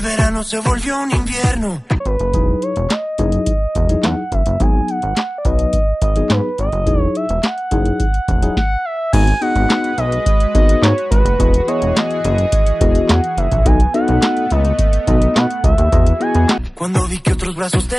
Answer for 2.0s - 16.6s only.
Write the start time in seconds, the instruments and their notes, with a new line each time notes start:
2.05 analog synth bass G#1, analog synth lead B4, closed hi-hat
2.19 analog synth bass F#1, closed hi-hat
2.33 analog synth bass E1, tine electric piano F#3 D#4 E4 G#4, kick, closed hi-hat
2.62 analog synth lead C#5, closed hi-hat
2.76 analog synth bass E1, closed hi-hat
2.90 analog synth lead D#5, snare, clap, closed hi-hat
3.18 analog synth bass F#1, tine electric piano F#3 D#4 E4 G#4, kick, closed hi-hat
3.32 closed hi-hat
3.46 kick, closed hi-hat
3.75 analog synth bass E1, kick, closed hi-hat
3.89 tine electric piano F#3 D#4 E4 G#4, closed hi-hat
4.03 analog synth bass E2, analog synth lead F#5, snare, clap, closed hi-hat
4.32 analog synth bass F#1, analog synth lead E5, kick, closed hi-hat
4.46 analog synth bass F#1, closed hi-hat
4.60 analog synth bass G#1, tine electric piano F#3 B3 D#4 G#4, analog synth lead G#5, kick, closed hi-hat
4.88 analog synth lead F#5, closed hi-hat
5.02 analog synth bass G#1, closed hi-hat
5.17 snare, clap, closed hi-hat
5.38 analog synth lead D5
5.45 analog synth bass B1, tine electric piano F#3 B3 D#4 B4, analog synth lead D#5, kick, closed hi-hat
5.59 closed hi-hat
5.73 kick, closed hi-hat
6.02 analog synth bass G#1, analog synth lead D#5, kick, closed hi-hat
6.16 tine electric piano F#3 B3 D#4 G#4, closed hi-hat
6.30 analog synth bass G#2, analog synth lead B4, snare, clap, closed hi-hat
6.58 analog synth bass G#1, analog synth lead D#5, closed hi-hat
6.72 analog synth bass F#1, closed hi-hat
6.86 analog synth bass E1, tine electric piano F#3 D#4 E4 G#4, kick, closed hi-hat
7.01 analog synth lead C#5
7.15 analog synth lead E5, closed hi-hat
7.29 analog synth bass E1, closed hi-hat
7.43 analog synth lead F#5, snare, clap, closed hi-hat
7.58 closed hi-hat
7.71 analog synth bass F#1, tine electric piano F#3 D#4 E4 G#4, kick, closed hi-hat
7.85 closed hi-hat
8.00 kick, closed hi-hat
8.14 closed hi-hat
8.28 analog synth bass E1, kick, closed hi-hat
8.42 tine electric piano F#3 D#4 E4 G#4, closed hi-hat
8.57 analog synth lead F#5, kick, snare
8.85 analog synth lead E5
9.13 analog synth bass G#1, analog synth pad G#3 F#4 B4, tine electric piano B3 D#4 F#4 G#4 D#5, analog synth lead G#5, kick, closed hi-hat, crash
9.27 closed hi-hat
9.41 tine electric piano B3 D#4 F#4 G#4 D#5, analog synth lead F#5, closed hi-hat
9.56 analog synth bass G#1, closed hi-hat
9.70 snare, clap, closed hi-hat
9.84 closed hi-hat
9.98 analog synth bass B1, analog synth lead D#5, closed hi-hat
10.12 closed hi-hat
10.26 kick, closed hi-hat
10.40 closed hi-hat
10.54 analog synth bass G#1, tine electric piano B3 D#4 F#4 G#4 D#5, analog synth lead D#5, kick, closed hi-hat
10.69 closed hi-hat
10.82 analog synth bass G#2, analog synth lead C#5, snare, clap, closed hi-hat
10.98 closed hi-hat
11.11 analog synth bass G#1, analog synth lead B4, kick, closed hi-hat
11.25 analog synth bass F#1, closed hi-hat
11.39 analog synth bass E1, analog synth pad E3 G#4, tine electric piano B3 E4 F#4 G#4 D#5, kick, closed hi-hat
11.54 closed hi-hat
11.68 tine electric piano B3 E4 F#4 G#4 D#5, analog synth lead C#5, closed hi-hat
11.82 analog synth bass E1, closed hi-hat
11.96 analog synth lead D#5, snare, clap, closed hi-hat
12.11 closed hi-hat
12.24 analog synth bass F#1, closed hi-hat
12.38 closed hi-hat
12.52 kick, closed hi-hat
12.66 closed hi-hat
12.81 analog synth bass E1, tine electric piano B3 E4 F#4 G#4 D#5, kick, closed hi-hat
12.95 closed hi-hat
13.09 analog synth bass E2, analog synth lead F#5, snare, clap, closed hi-hat
13.24 closed hi-hat
13.37 analog synth bass F#1, analog synth lead E5, closed hi-hat
13.51 analog synth bass A#1, kick, closed hi-hat
13.65 analog synth bass B1, analog synth pad A3 B3, tine electric piano B3 D#4 F#4 A4 D#5, analog synth lead G#5, kick, closed hi-hat
13.80 closed hi-hat
13.94 tine electric piano B3 D#4 F#4 A4 D#5, analog synth lead F#5, closed hi-hat
14.08 analog synth bass B1, closed hi-hat
14.22 snare, clap, closed hi-hat
14.37 closed hi-hat
14.50 analog synth bass C#2, analog synth lead D#5, closed hi-hat
14.65 closed hi-hat
14.79 kick, closed hi-hat
14.93 closed hi-hat
15.07 analog synth bass B1, tine electric piano B3 D#4 F#4 A4 D#5, analog synth lead D#5, kick, closed hi-hat
15.22 closed hi-hat
15.36 analog synth bass B2, analog synth lead F#5, snare, clap, closed hi-hat
15.51 closed hi-hat
15.64 analog synth bass C#2, analog synth lead E5, kick, closed hi-hat
15.78 analog synth bass D#2, closed hi-hat
15.92 analog synth bass E2, analog synth pad E3 F#4 G#4, tine electric piano B3 E4 F#4 G#4 D#5, kick, closed hi-hat
16.06 closed hi-hat
16.20 tine electric piano B3 E4 F#4 G#4 D#5, analog synth lead G#5, closed hi-hat
16.35 analog synth bass E2, closed hi-hat
16.49 analog synth lead F#5, snare, clap, closed hi-hat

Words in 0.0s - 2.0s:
verano se volvió un invierno.